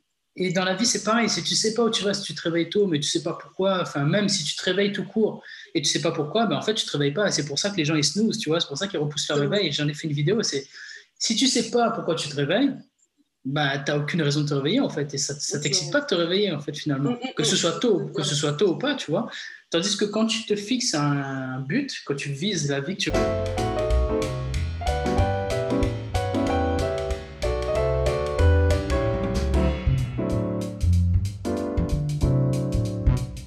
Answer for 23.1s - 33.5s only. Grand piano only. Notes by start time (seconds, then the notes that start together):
23.13 A3 C4 E4 F#4 A4 E5
23.17 C5
23.57 A3 C4 E4 F#4 F#5
23.76 F#4 A4 D#5
24.09 A3 C4 D#4 A4
24.81 F5
24.86 B4 D5 F#5
25.05 G3 B3 D4 F#4
25.17 B4 D5 G5
25.50 G4 B4 E5
25.70 G3 B3 C#4 E4
26.14 B4 C#5 F#5
26.33 G3 B3 C#4 E4
26.49 B4 C#5 G5
26.81 G4 C#5 E5
27.43 F#4 A4 D5
27.68 D#5
27.75 A4 C5 E5
28.06 F#4 A4 D5
28.38 D4 G4 B4
28.71 D5
28.91 E4 G4 C#5
29.53 D2 F#3 A3 C4 E4
30.18 F#3 A3 C4 D4 E4
31.45 G3 A3 B3 D4 F4
32.21 F#3 A3 C4 D4 E4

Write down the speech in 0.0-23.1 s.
et dans la vie, c'est pareil. Si tu sais pas où tu vas, si tu te réveilles tôt, mais tu sais pas pourquoi, enfin, même si tu te réveilles tout court et tu sais pas pourquoi, ben, en fait, tu te réveilles pas. Et c'est pour ça que les gens, ils snooze, tu vois. C'est pour ça qu'ils repoussent leur réveil. Et j'en ai fait une vidéo. C'est si tu sais pas pourquoi tu te réveilles, bah, tu n'as aucune raison de te réveiller, en fait. Et ça ne t'excite pas de te réveiller, en fait, finalement. Que ce soit tôt, que ce soit tôt ou pas, tu vois. Tandis que quand tu te fixes un but, quand tu vises la vie que tu